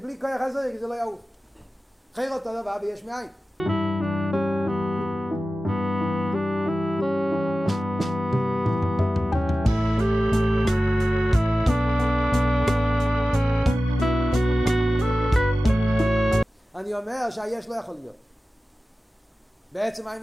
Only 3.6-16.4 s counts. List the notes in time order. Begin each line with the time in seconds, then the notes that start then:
Already playing: G2 E3 G3
3.66 G2 E4
4.00 E3 D4
4.33 G3 C#4
4.66 E3 B3
4.99 G3
5.31 E3
5.65 G2 B3
6.00 E3
6.33 G3 D4
6.66 E3 E4
6.99 G3 C#4
7.32 E3
7.66 G2 B3, snare
7.99 E3, snare
8.32 G3, high tom
8.65 E3, mid tom
8.82 mid tom
8.99 G3 E5, mid tom
9.16 floor tom
9.32 E3 C#4 G5, floor tom
9.49 floor tom
9.65 A1 A3 E4 A4 C#5 B5, kick, crash
9.97 A3 G4, closed hi-hat
10.32 A1 A3, cross-stick, closed hi-hat
10.65 G1 A3 F#4, cross-stick, closed hi-hat
11.00 closed hi-hat
11.33 A1 E4, kick, closed hi-hat
11.66 B1 B3 D4 G5, kick, closed hi-hat
11.99 B3, closed hi-hat
12.32 B1 B3, closed hi-hat
12.67 A1 B3, cross-stick, closed hi-hat
13.00 closed hi-hat
13.33 A1 C#4, closed hi-hat
13.66 B1 B3 D4 B4 C#6, kick, closed hi-hat
13.99 B3 E4 F#4, closed hi-hat
14.32 B1 B3 F#4 C#5, cross-stick, closed hi-hat
14.65 A1 B3 F#4, cross-stick, closed hi-hat
14.99 A4 C#5, closed hi-hat
15.32 G1 F#4, kick, closed hi-hat
15.36 B4
15.65 A1 A3 A4 F#5, kick, closed hi-hat
15.70 C#5
15.99 E4 F#4, closed hi-hat
16.31 A1 F#4 C#5, closed hi-hat